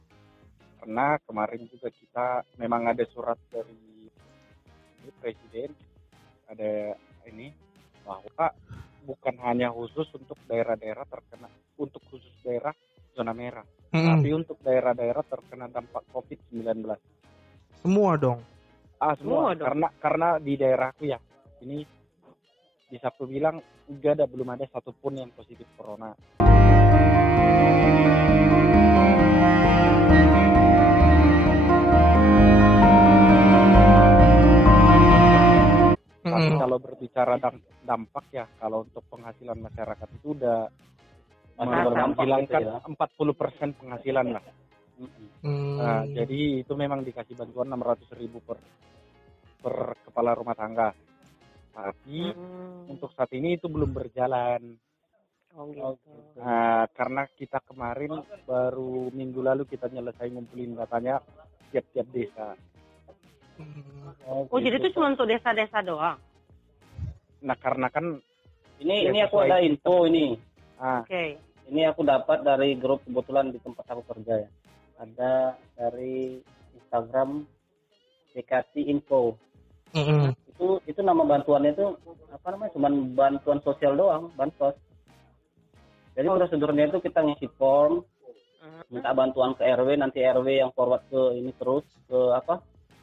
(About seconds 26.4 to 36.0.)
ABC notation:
X:1
M:7/4
L:1/8
Q:1/4=132
K:Ablyd
V:1 name="Glockenspiel"
z12 z2 | z12 z2 | b8 c'6 |]
V:2 name="Hammered dulcimer"
B D E F C D E D E F E C E F | B D E F C D E D E F E C E F | B D E F C D E D E F E D E F |]
V:3 name="Cello" clef=bass
F,2 E,8 A, G, F,2- | F,2 F, G, F,6 F, A,3 | G,6 F,8 |]
V:4 name="Upright bass" clef=bass
A,,,2 E,,2 A,,,2 E,,2 A,,,2 E,,2 A,,,2 | A,,,2 E,,2 A,,,2 E,,2 A,,,2 E,,2 A,,,2 | A,,,2 B,,,2 A,,,2 B,,,2 A,,,2 B,,,2 A,,,2 |]